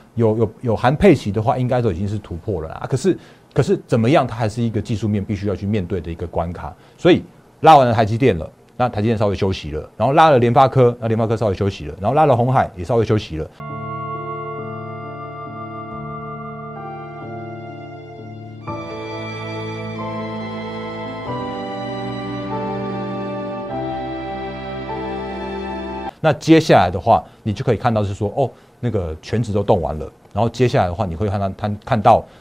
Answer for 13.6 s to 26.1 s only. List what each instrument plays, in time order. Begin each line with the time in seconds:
Already playing: grand piano D2, bassoon A3, cor anglais F5, flute C#6
13.69 grand piano A2
14.15 grand piano F4
14.58 grand piano A2, flute D6
15.03 grand piano D4
15.47 grand piano A2
15.91 grand piano D2
16.35 grand piano A3
16.76 grand piano F4 G4 G5, violin section G5
17.20 grand piano A2 F4 D5 F5, violin section F5
17.68 grand piano D4
18.18 grand piano A2
18.66 grand piano A1 D5 A5 D6, double bass section A1, cello section A2, timpani A2, viola section E3 E4, bassoon E3, french horn section E3 E4, violin section A4 D6, cor anglais E5, flute A5
18.90 grand piano A4
19.11 grand piano E4
19.33 grand piano A3
19.55 grand piano A4
19.76 grand piano E4
19.97 viola section E3 E4, bassoon E3, french horn section E3 E4, grand piano A3 C5 A5 C6, violin section A4 C6, cor anglais E5, flute A5
20.20 grand piano A4
20.40 grand piano G4
20.62 grand piano A4
20.84 grand piano E4
21.05 grand piano C4
21.26 grand piano B1 B4 G5 B5, double bass section B1, cello section B2, bassoon G3, french horn section G3 D4, viola section G3 D4, violin section G4 B5, cor anglais D5, flute G5
21.47 grand piano G4
21.68 grand piano D4
21.88 grand piano G3
22.08 grand piano G4
22.28 grand piano D4
22.49 grand piano G3 A4 A5, violin section A5
22.70 grand piano G4
22.90 grand piano F4
23.10 grand piano G4
23.29 grand piano D4
23.50 grand piano G4
23.69 grand piano C2 G4 E5 G5, double bass section C2, cello section C3, bassoon G3, french horn section G3 E4, viola section G3 E4, violin section G4 G5, cor anglais E5, flute G5
23.90 grand piano G4
24.10 grand piano E4
24.30 grand piano G3
24.50 grand piano G4
24.71 grand piano E4
24.89 grand piano G3 A4 A5, violin section A5
25.10 grand piano G4
25.30 grand piano F4
25.49 grand piano G4
25.70 grand piano E4
25.91 grand piano G4